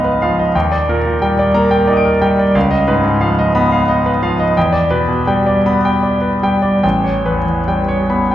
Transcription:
Already playing: C#2 G#2 F3 B3 D#4 B4 D#5 F5 B5
0.04 B4
0.22 F3 F5
0.39 D#5
0.55 D#2 G5
0.72 D5
0.89 A#2 A#4
1.06 A#2
1.22 G3 G5
1.39 D5
1.54 A#3 A#5
1.71 G5
1.87 D#4 D5 G5 A#5
1.93 D#6 D7
2.05 A#4
2.21 G3 G5
2.39 D5
2.55 C#2 F5
2.71 D#5
2.88 G#2 B4
3.04 G#2
3.20 F3 F5
3.39 D#5
3.55 B3 B5
3.72 F5
3.88 D#4 D#5
4.06 B4
4.22 F3 F5
4.40 D#5
4.57 E2 G5
4.73 D5
4.90 B2 B4
5.08 B2
5.27 G3 G5
5.46 D5
5.66 B3 B5
5.85 G5
6.03 D5
6.21 B4
6.43 G3 G5
6.62 D5
6.83 A1 G5
7.04 C#5
7.26 E2 B4
7.45 E2
7.68 G3 G5
7.88 C#5
8.10 B3 B5
8.31 G5

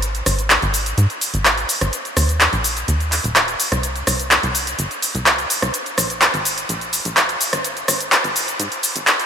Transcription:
Already playing: G#1
0.02 closed hi-hat, cabasa
0.15 closed hi-hat, cabasa
0.26 G#1, cross-stick, open hi-hat, cabasa
0.39 closed hi-hat, cabasa
0.50 clap, closed hi-hat, cabasa
0.62 G#1, closed hi-hat, cabasa
0.74 open hi-hat, cabasa
0.86 closed hi-hat, cabasa
0.98 G#2, closed hi-hat, cabasa
1.10 closed hi-hat, cabasa
1.21 open hi-hat, cabasa
1.34 G#1, closed hi-hat, cabasa
1.45 clap, closed hi-hat, cabasa
1.58 closed hi-hat, cabasa
1.69 open hi-hat, cabasa
1.81 G#1, cross-stick, closed hi-hat, cabasa
1.93 closed hi-hat, cabasa
2.05 closed hi-hat, cabasa
2.17 D#2, cross-stick, open hi-hat, cabasa
2.29 closed hi-hat, cabasa
2.40 clap, closed hi-hat, cabasa
2.53 A#1, closed hi-hat, cabasa
2.64 open hi-hat, cabasa
2.77 closed hi-hat, cabasa
2.88 D#2, closed hi-hat, cabasa
3.00 closed hi-hat, cabasa
3.12 clap, open hi-hat, cabasa
3.24 D#1, closed hi-hat, cabasa
3.36 clap, closed hi-hat, cabasa
3.48 closed hi-hat, cabasa
3.60 open hi-hat, cabasa
3.72 C2, cross-stick, closed hi-hat, cabasa
3.83 closed hi-hat, cabasa
3.96 closed hi-hat, cabasa
4.07 C2, cross-stick, open hi-hat, cabasa
4.19 closed hi-hat, cabasa
4.31 clap, closed hi-hat, cabasa
4.43 C2, closed hi-hat, cabasa
4.55 open hi-hat, cabasa
4.67 closed hi-hat, cabasa
4.79 G1, closed hi-hat, cabasa
4.91 closed hi-hat, cabasa
5.02 open hi-hat, cabasa
5.15 C2, closed hi-hat, cabasa
5.26 clap, closed hi-hat, cabasa
5.39 closed hi-hat, cabasa
5.50 open hi-hat, cabasa
5.62 C2, cross-stick, closed hi-hat, cabasa
5.74 closed hi-hat, cabasa
5.86 closed hi-hat, cabasa
5.98 A#1, cross-stick, open hi-hat, cabasa
6.10 closed hi-hat, cabasa
6.22 clap, closed hi-hat, cabasa
6.34 G#1, closed hi-hat, cabasa
6.45 open hi-hat, cabasa
6.58 closed hi-hat, cabasa
6.69 A#1, closed hi-hat, cabasa
6.81 closed hi-hat, cabasa
6.93 open hi-hat, cabasa
7.05 A#1, closed hi-hat, cabasa
7.17 clap, closed hi-hat, cabasa
7.29 closed hi-hat, cabasa
7.41 open hi-hat, cabasa
7.53 G#1, cross-stick, closed hi-hat, cabasa
7.64 closed hi-hat, cabasa
7.77 closed hi-hat, cabasa
7.88 G#1, cross-stick, open hi-hat, cabasa
8.00 closed hi-hat, cabasa
8.12 clap, closed hi-hat, cabasa
8.24 G#1, closed hi-hat, cabasa
8.36 open hi-hat, cabasa
8.48 closed hi-hat, cabasa
8.59 G#2, closed hi-hat, cabasa
8.72 closed hi-hat, cabasa
8.83 open hi-hat, cabasa
8.96 G#1, closed hi-hat, cabasa
9.07 clap, closed hi-hat, cabasa
9.19 closed hi-hat, cabasa

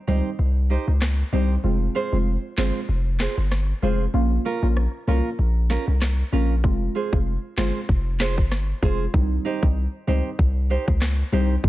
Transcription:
0.07 C#2 G3 C4 D#4 G4 C5
0.39 C2
0.70 D#4 G4 C5
0.87 C#2, muted nylon-string guitar stroke
1.02 cross-stick, snare, clap
1.32 C2 G3 C4 D#4 G4 C5
1.64 F1 G#3 C4 F4
1.95 F4 G#4 C5
2.12 F1 G#3 C4 F4
2.57 G1 G#3 C4 F4 G#4 C5, snare, clap
2.89 F1
3.20 F4 G#4 C5, snare, clap
3.37 G1, muted nylon-string guitar stroke
3.52 cross-stick, snare
3.82 F1 G#3 C4 F4 G#4 C5
4.14 A#1 A#3 C#4 F4
4.45 C#4 F4 A#4
4.62 A#1 A#3 C#4 F4
4.77 cross-stick
5.07 C2 A#3 C#4 F4 A#4
5.39 A#1
5.70 C#4 F4 A#4, snare
5.87 C2, muted nylon-string guitar stroke
6.02 cross-stick, snare, clap
6.32 A#1 A#3 C#4 F4 A#4
6.64 F1 G#3 C4 F4, kick
6.95 F4 G#4 C5
7.12 F1 G#3 C4 F4, kick
7.57 G1 G#3 C4 F4 G#4 C5, snare, clap
7.89 F1, kick
8.20 F4 G#4 C5, snare, clap
8.38 G1, muted nylon-string guitar stroke, kick
8.52 cross-stick, snare
8.82 F1 G#3 C4 F4 G#4 C5, kick
9.13 C2 G3 C4 D#4, kick
9.45 D#4 G4 C5
9.62 C2 G3 C4 D#4, kick
10.07 C#2 G3 C4 D#4 G4 C5
10.39 C2, kick
10.70 D#4 G4 C5
10.87 C#2, muted nylon-string guitar stroke, kick
11.02 cross-stick, snare, clap
11.32 C2 G3 C4 D#4 G4 C5
11.64 F1 G#3 C4 F4, kick

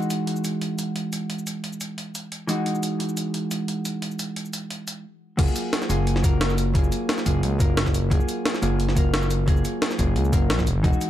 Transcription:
Already playing: E3 G#3 D#4 F#4
0.02 cabasa
0.10 closed hi-hat, cabasa
0.27 closed hi-hat
0.36 cabasa
0.44 closed hi-hat, cabasa
0.61 closed hi-hat
0.79 closed hi-hat, cabasa
0.96 closed hi-hat
1.13 closed hi-hat, cabasa
1.30 closed hi-hat
1.39 cabasa
1.47 closed hi-hat, cabasa
1.64 closed hi-hat
1.73 cabasa
1.81 closed hi-hat, cabasa
1.98 closed hi-hat
2.15 closed hi-hat, cabasa
2.32 closed hi-hat
2.47 E3 G#3 D#4 F#4, closed hi-hat, cabasa
2.66 closed hi-hat
2.75 cabasa
2.83 closed hi-hat, cabasa
3.00 closed hi-hat
3.09 cabasa
3.17 closed hi-hat, cabasa
3.34 closed hi-hat
3.51 closed hi-hat, cabasa
3.68 closed hi-hat
3.85 closed hi-hat, cabasa
4.02 closed hi-hat
4.11 cabasa
4.19 closed hi-hat, cabasa
4.36 closed hi-hat
4.45 cabasa
4.53 closed hi-hat, cabasa
4.70 closed hi-hat
4.88 closed hi-hat, cabasa
5.37 F#1 F#3 A#3 F4 G#4, kick, closed hi-hat, crash
5.48 cabasa
5.56 closed hi-hat, cabasa
5.73 snare, closed hi-hat
5.82 snare, cabasa
5.89 F#1 F#3 A#3 F4 G#4, closed hi-hat, cabasa
6.07 closed hi-hat
6.16 snare
6.22 F#1 F#3 A#3 F4 A#4, kick, closed hi-hat, cabasa
6.41 snare, closed hi-hat
6.50 cabasa
6.58 closed hi-hat, cabasa
6.74 F#3 A#3 F4 G#4, kick, closed hi-hat
6.84 cabasa
6.92 closed hi-hat, cabasa
7.09 snare, closed hi-hat
7.18 snare, cabasa
7.25 F#1 F#3 A#3 F4 G#4, kick, closed hi-hat, cabasa
7.43 C#2, closed hi-hat
7.59 F#1 F#3 A#3 F4 A#4, kick, closed hi-hat, cabasa
7.77 snare, closed hi-hat
7.86 kick, snare, cabasa
7.94 closed hi-hat, cabasa
8.10 F#1 F#3 A#3 F4 G#4, kick, closed hi-hat
8.20 cabasa
8.29 closed hi-hat, cabasa
8.46 snare, closed hi-hat
8.55 snare, cabasa
8.62 F#1 F#3 A#3 F4 G#4, closed hi-hat, cabasa
8.80 closed hi-hat
8.89 snare
8.95 F#1 F#3 A#3 F4 A#4, kick, closed hi-hat, cabasa
9.14 snare, closed hi-hat
9.22 cabasa
9.31 closed hi-hat, cabasa
9.46 F#3 A#3 F4 G#4, kick, closed hi-hat
9.57 cabasa
9.65 closed hi-hat, cabasa
9.82 snare, closed hi-hat
9.91 snare, cabasa
9.98 F#1 F#3 A#3 F4 G#4, kick, closed hi-hat, cabasa
10.16 C#2, closed hi-hat
10.25 cabasa
10.32 F#1 F#3 A#3 F4 A#4, kick, closed hi-hat, cabasa
10.50 A#1, snare, closed hi-hat
10.59 kick, snare, cabasa
10.67 E1, closed hi-hat, cabasa
10.76 G#1
10.83 E1 E3 G#3 D#4 F#4, kick, closed hi-hat
10.93 cabasa
11.01 closed hi-hat, cabasa

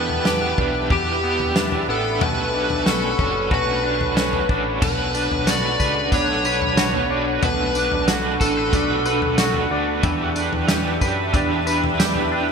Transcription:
Already playing: E2 E3 B3 D4 G4 B4 E5 B5
0.09 floor tom
0.24 E3 B3 D4 G4, snare
0.57 B1 B3 D4 G4, kick, floor tom
0.89 E2 E3 B3 D4 G4, kick, floor tom
0.93 G4
1.22 B3 D4 G4
1.40 floor tom
1.55 E3 B3 D4 G4, snare
1.72 floor tom
1.87 A1 D4 G4 A4
1.91 B3
2.20 B1 B2 A3 C#4 D4 F#4 A4 B4 C#5, floor tom
2.52 C#4 D4 F#4
2.70 floor tom
2.85 B2 A3 C#4 D4 F#4 A4, snare
3.18 F#1 C#4 D4 F#4, kick, floor tom
3.50 B1 A3 C#4 D4 F#4 B4, kick, floor tom
3.83 C#4 D4 F#4
4.01 floor tom
4.15 B2 A3 C#4 D4 F#4, snare
4.33 floor tom
4.48 A1 C#4 D4 F#4, kick
4.81 B1 B2 A3 D4 F#4 A4 B4 F#5 B5, kick, floor tom, crash, tambourine
5.13 D4 F#4 B4, tambourine
5.31 B1, floor tom
5.46 B2 A3 D4 F#4 B4 D5, snare, tambourine
5.79 C#2 D4 F#4 B4, kick, tambourine
6.11 B1 A3 D4 F#4 B4 C#5, kick, floor tom, tambourine
6.44 D4 F#4 B4, tambourine
6.62 floor tom
6.77 B2 A3 D4 F#4 B4, snare, tambourine
6.93 floor tom
7.09 D4 F#4 B4
7.42 B1 B2 A3 D4 F#4 B4 C#6, floor tom, tambourine
7.74 F#4 B4, tambourine
7.78 D4
7.91 B1, floor tom
8.07 B2 A3 D4 F#4 B4, snare, tambourine
8.40 A1 D4 F#4 A4 B4, kick, tambourine
8.57 B4
8.72 B1 A3 D4 F#4 B4, kick, floor tom, tambourine
9.05 D4 F#4 B4, tambourine
9.22 floor tom
9.38 B2 A3 D4 F#4 B4, snare, tambourine
9.54 floor tom
9.70 D2 D4 F#4 B4
10.02 E2 E3 D4 G4 B4 E5 B5, kick, floor tom, tambourine
10.35 G4 B4, tambourine
10.39 D4
10.52 E2, floor tom
10.67 E3 D4 G4 B4, snare, tambourine
11.00 F#2 D4 G4 B4, kick, tambourine
11.33 E2 E3 D4 G4 B4, kick, floor tom, tambourine
11.66 D4 G4 B4, tambourine
11.84 floor tom
11.98 E3 D4 G4 B4, snare, tambourine
12.15 floor tom
12.30 D4 G4 B4

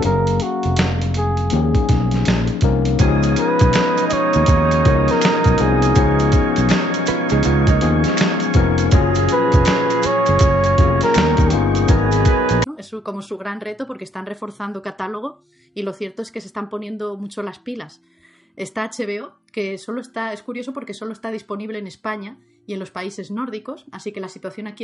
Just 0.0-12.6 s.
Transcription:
0.02 F#1 F#3 A#3 C#4 G#4 A#4 F5, closed hi-hat
0.27 closed hi-hat
0.40 F#4, closed hi-hat
0.63 F1, closed hi-hat
0.76 snare, closed hi-hat
1.01 closed hi-hat
1.14 G#4, closed hi-hat
1.37 closed hi-hat
1.50 D#2 F3 A#3 C#4 D#4 G#4, closed hi-hat
1.55 G#4
1.75 muted fretless electric bass stroke, kick, closed hi-hat
1.89 B1, kick, snare, closed hi-hat
2.11 snare, closed hi-hat
2.25 A#1, snare, closed hi-hat
2.47 closed hi-hat
2.61 C2 F3 A#3 C#4 D#4 A#4, kick, closed hi-hat
2.85 closed hi-hat
2.99 C#2 B2 F3 G#3 B3 C#4 D#4 G4 C#5 F5 G#5 D#6, kick, closed hi-hat, maracas
3.08 G#4
3.23 closed hi-hat, maracas
3.36 B4, closed hi-hat, maracas
3.59 B1, kick, closed hi-hat, maracas
3.73 finger snap, snare, closed hi-hat, maracas
3.97 closed hi-hat, maracas
4.08 D#5, closed hi-hat, maracas
4.12 C#5, muted fretless electric bass stroke
4.33 D#2, closed hi-hat, maracas
4.46 D#2, kick, closed hi-hat, maracas
4.71 closed hi-hat, maracas
4.85 C#2 F3 B3 C#4 D#4 A#4, kick, closed hi-hat
5.08 A#4, snare, closed hi-hat, maracas
5.21 finger snap, snare, closed hi-hat, maracas
5.44 B1, kick, closed hi-hat, maracas
5.58 C2 F3 B3 C#4 D#4 G#4, closed hi-hat, maracas
5.82 closed hi-hat, maracas
5.95 C#2 F3 B3 C#4 D#4 G#4 C#6, kick, closed hi-hat, maracas
6.19 closed hi-hat, maracas
6.32 kick, closed hi-hat, maracas
6.56 B1, closed hi-hat, maracas
6.69 finger snap, snare, closed hi-hat, maracas
6.94 closed hi-hat, maracas
7.06 F4 B4, muted fretless electric bass stroke, closed hi-hat, maracas
7.29 C#2 D#4 G#4, closed hi-hat, maracas
7.43 C#2 B3 F4, closed hi-hat, maracas
7.67 A#3 D#4, kick, closed hi-hat, maracas
7.81 D#2 F3 B3 C#4 D#4 G#4, closed hi-hat
8.04 G#3 C#4, snare, closed hi-hat, maracas
8.17 finger snap, snare, closed hi-hat, maracas
8.40 closed hi-hat, maracas
8.53 F1 F3 B3 C#4 D#4 A#4, kick, closed hi-hat, maracas
8.78 closed hi-hat, maracas
8.91 F#1 A#2 F3 F#3 C#4 F4 G#4 G#5 A#5, kick, closed hi-hat, maracas
9.15 closed hi-hat, maracas
9.29 B4, closed hi-hat, maracas
9.52 F1, kick, closed hi-hat, maracas
9.65 finger snap, snare, closed hi-hat, maracas
9.90 closed hi-hat, maracas
10.02 C#5, muted fretless electric bass stroke, closed hi-hat, maracas
10.26 F#1, closed hi-hat, maracas
10.39 F#1, kick, closed hi-hat, maracas
10.64 closed hi-hat, maracas
10.78 F1 F#3 A#3 C#4 F4 G#4, kick, closed hi-hat
11.01 A#4, snare, closed hi-hat, maracas
11.14 D#2 G3 B3 C#4 D#4 A#4 C#5 D#5 G5 C#6, finger snap, snare, closed hi-hat, maracas
11.37 D#2, kick, closed hi-hat, maracas
11.48 A#3 B3 G4, closed hi-hat, maracas
11.52 G1 C#4 D#4 F4 G#4
11.75 closed hi-hat, maracas
11.88 G#1 F#3 B3 D#4 G#4 A#4 B4 G#5 A#5, kick, closed hi-hat, maracas
12.11 closed hi-hat, maracas
12.25 kick, closed hi-hat, maracas
12.49 A#1, closed hi-hat, maracas

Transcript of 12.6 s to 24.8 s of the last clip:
¿no? Es como su gran reto porque están reforzando catálogo y lo cierto es que se están poniendo mucho las pilas. Está HBO, que solo está, es curioso porque solo está disponible en España y en los países nórdicos, así que la situación aquí